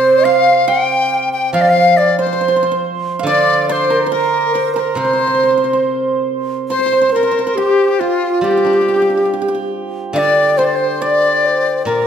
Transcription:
Already playing: guzheng C3, hammered dulcimer A#4 C5 D5, dizi C5, xiao C5
0.24 dizi F5, xiao F5, hammered dulcimer F5
0.68 hammered dulcimer G5, dizi G5, xiao G5
1.33 dizi G5, xiao G5
1.53 guzheng F3, dizi F5, hammered dulcimer F5, xiao F5
1.61 dizi D5
1.69 dizi F5
1.97 dizi D5, xiao D5
2.19 hammered dulcimer C5, xiao C5, dizi C5
2.26 hammered dulcimer C5
2.33 hammered dulcimer C5
2.41 hammered dulcimer C5
2.48 hammered dulcimer C5
2.56 hammered dulcimer C5
2.63 hammered dulcimer C5
2.72 hammered dulcimer C5
3.19 guzheng D3, hammered dulcimer F5
3.27 dizi D5, hammered dulcimer D5, xiao D5
3.68 xiao C5, hammered dulcimer C5, dizi C5 D5
3.90 xiao A#4, hammered dulcimer A#4
4.02 xiao C5
4.06 xiao A#4, hammered dulcimer C5
4.11 dizi A#4, hammered dulcimer A#4
4.54 xiao C5, hammered dulcimer C5
4.74 xiao A#4, hammered dulcimer A#4, dizi C5
4.80 dizi A#4
4.95 guzheng C3, xiao C5, dizi C5, hammered dulcimer C5
5.05 hammered dulcimer C5
5.13 hammered dulcimer C5
5.19 hammered dulcimer C5
5.27 hammered dulcimer C5
5.35 hammered dulcimer C5
5.43 hammered dulcimer C5
5.50 hammered dulcimer C5
5.58 hammered dulcimer C5
5.64 hammered dulcimer C5
5.73 hammered dulcimer C5
6.68 xiao C5, dizi C5, hammered dulcimer C5
6.79 hammered dulcimer C5
6.86 hammered dulcimer C5
6.92 hammered dulcimer C5
7.01 hammered dulcimer C5
7.09 xiao A#4, hammered dulcimer C5
7.14 dizi A#4, hammered dulcimer C5
7.23 hammered dulcimer C5
7.31 hammered dulcimer C5
7.39 hammered dulcimer C5
7.47 hammered dulcimer C5
7.55 xiao G4, dizi G4, hammered dulcimer G4
7.99 xiao F4, dizi F4, hammered dulcimer F4
8.41 guzheng G3, xiao G4, dizi G4, hammered dulcimer G4
8.51 hammered dulcimer G4
8.57 hammered dulcimer G4
8.65 guzheng D4, hammered dulcimer G4
8.73 hammered dulcimer G4
8.81 hammered dulcimer G4
8.88 hammered dulcimer G4
8.96 hammered dulcimer G4
9.02 hammered dulcimer G4
9.10 hammered dulcimer G4
9.17 hammered dulcimer G4
9.25 hammered dulcimer G4
9.34 hammered dulcimer G4
9.42 hammered dulcimer G4
9.48 hammered dulcimer G4
9.55 hammered dulcimer G4
10.13 guzheng D3, xiao D5, hammered dulcimer D5, dizi F5
10.18 dizi D5
10.58 xiao C5, dizi C5, hammered dulcimer C5
10.65 dizi D5
10.72 dizi C5 D5
11.01 xiao D5, hammered dulcimer D5, dizi D5
11.45 xiao C5
11.85 guzheng A#2, dizi A#4, hammered dulcimer A#4, xiao A#4

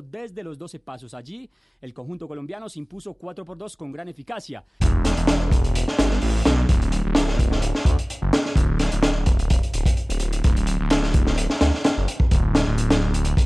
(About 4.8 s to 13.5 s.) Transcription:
4.81 detuned saw bass E1, kick, closed hi-hat
5.05 snare, closed hi-hat
5.17 detuned saw bass E1, closed hi-hat
5.27 snare, closed hi-hat
5.52 kick, closed hi-hat
5.64 closed hi-hat
5.75 closed hi-hat
5.88 snare
5.99 detuned saw bass G1, snare, closed hi-hat
6.11 snare
6.21 detuned saw bass A1, open hi-hat
6.45 detuned saw bass B1, snare, closed hi-hat
6.69 detuned saw bass D1, kick, closed hi-hat
6.82 closed hi-hat
6.92 closed hi-hat
7.05 detuned saw bass D1
7.15 snare, closed hi-hat
7.28 snare
7.39 kick, closed hi-hat
7.52 snare
7.62 closed hi-hat
7.75 snare
7.85 detuned saw bass D2, kick, closed hi-hat
7.99 closed hi-hat
8.10 closed hi-hat
8.22 detuned saw bass F#1
8.33 snare, closed hi-hat
8.45 snare
8.56 detuned saw bass D1, kick, closed hi-hat
8.79 snare, closed hi-hat
8.92 detuned saw bass D1, closed hi-hat
9.03 snare, closed hi-hat
9.26 kick, closed hi-hat
9.39 closed hi-hat
9.50 kick, closed hi-hat
9.63 closed hi-hat
9.73 detuned saw bass D1, closed hi-hat
9.86 kick, closed hi-hat
9.97 closed hi-hat
10.09 detuned saw bass D1, closed hi-hat
10.20 closed hi-hat
10.32 closed hi-hat
10.44 detuned saw bass D1, kick, closed hi-hat
10.57 closed hi-hat
10.67 closed hi-hat
10.80 detuned saw bass D1
10.90 snare, closed hi-hat
11.03 snare
11.14 kick, closed hi-hat
11.27 snare
11.38 closed hi-hat
11.50 snare
11.61 detuned saw bass D2, snare, closed hi-hat
11.74 snare
11.84 snare, closed hi-hat
11.97 detuned saw bass F#1
12.08 closed hi-hat
12.20 kick
12.31 detuned saw bass D1, kick, closed hi-hat
12.55 snare, closed hi-hat
12.67 detuned saw bass D1
12.78 closed hi-hat
12.90 snare, closed hi-hat
13.14 closed hi-hat
13.25 closed hi-hat
13.37 kick, closed hi-hat

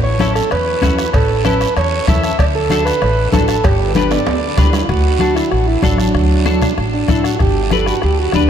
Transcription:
Already playing: upright bass A1
0.04 transistor combo organ C#5
0.19 clean electric guitar C#4 E4 A4, bombo rim, cowbell, high conga, short guiro
0.35 transistor combo organ A4, bombo rim, short guiro
0.51 upright bass E2, transistor combo organ B4, bombo rim, cowbell, high conga, long guiro
0.82 upright bass E2, clean electric guitar C#4 E4 F#4, bombo low, bombo rim, cowbell, high conga, low timbale, short guiro
0.98 bombo rim, short guiro
1.13 upright bass A1, transistor combo organ A4, bombo low, bombo rim, cowbell, high conga, long guiro
1.45 clean electric guitar C#4 E4 A4, transistor combo organ B4, bombo rim, cowbell, high conga, short guiro
1.61 bombo rim, short guiro
1.77 upright bass E2, transistor combo organ C#5, bombo rim, cowbell, high conga, long guiro
2.08 upright bass E2, clean electric guitar C#4 E4 A4, transistor combo organ E5, bombo low, bombo rim, cowbell, high conga, low conga, low timbale, short guiro
2.23 bombo rim, short guiro
2.39 upright bass D2, transistor combo organ D5, bombo low, bombo rim, cowbell, high conga, long guiro
2.55 transistor combo organ A4
2.70 clean electric guitar D4 F#4 A4, bombo rim, cowbell, high conga, short guiro
2.85 transistor combo organ B4, bombo rim, short guiro
3.02 upright bass A1, bombo rim, cowbell, high conga, long guiro
3.32 upright bass A1, clean electric guitar D4 F#4 A4, transistor combo organ A4, bombo low, bombo rim, cowbell, high conga, low timbale, short guiro
3.48 bombo rim, short guiro
3.64 upright bass G1, transistor combo organ G4, bombo low, bombo rim, cowbell, high conga, long guiro
3.95 clean electric guitar D4 G4 B4, transistor combo organ B4, bombo rim, cowbell, high conga, short guiro
4.11 transistor combo organ D5, bombo rim, high timbale, short guiro
4.26 upright bass D2, bombo rim, cowbell, high conga, high timbale, long guiro
4.57 upright bass D2, clean electric guitar D4 G4 B4, bombo low, bombo rim, cowbell, high conga, low conga, low timbale, short guiro
4.73 bombo rim, low timbale, short guiro
4.84 transistor combo organ F4
4.89 upright bass D2, transistor combo organ F#4, bombo low, bombo rim, high conga, long guiro
5.19 clean electric guitar D4 F#4 A4, bombo rim, high conga, short guiro
5.35 transistor combo organ E4, bombo rim, short guiro
5.51 upright bass A1, transistor combo organ F#4, bombo rim, high conga, long guiro
5.68 transistor combo organ E4
5.82 upright bass A1, transistor combo organ F#3 D4, clean electric guitar D4 F#4 A4, bombo low, bombo rim, high conga, short guiro
5.98 bombo rim, short guiro
6.15 upright bass D2, bombo low, bombo rim, long guiro
6.46 clean electric guitar D4 F#4 A4, bombo rim, high conga, short guiro
6.62 bombo rim, low conga, short guiro
6.78 upright bass A1, bombo rim, high conga, long guiro
6.94 transistor combo organ D4
7.08 upright bass A1, clean electric guitar D4 F#4 A4, transistor combo organ E4, bombo low, bombo rim, high conga, low conga, short guiro
7.24 transistor combo organ F#4, bombo rim, short guiro
7.36 transistor combo organ F#4, bombo low, bombo rim
7.40 upright bass G1, transistor combo organ G4, high conga, long guiro
7.71 clean electric guitar D4 G4 B4, transistor combo organ A4, bombo rim, high conga, short guiro
7.86 transistor combo organ F#4, bombo rim, short guiro
8.02 upright bass D2, transistor combo organ G4, bombo rim, high conga, long guiro
8.20 transistor combo organ F#4
8.32 upright bass D2, clean electric guitar D4 G4 B4, bombo low, bombo rim, high conga, short guiro
8.37 transistor combo organ D4

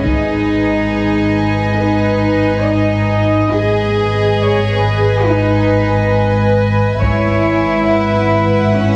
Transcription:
Already playing: viola section G#4
0.05 double bass section G#1, cello section D#4, violin section B4 D#5 G#5, taiko
0.92 viola section G#4
1.79 cello section D#4, viola section B4
2.67 viola section D#5
3.53 double bass section G#1, cello section G#4, violin section B4 D#5 G#5
4.41 viola section C#5
4.84 viola section B4
5.27 cello section D#4
7.00 double bass section G#1, cello section E4, violin section B4 E5, viola section C#5, taiko
7.88 viola section B4, violin section F#5
8.75 cello section C#4, viola section E4

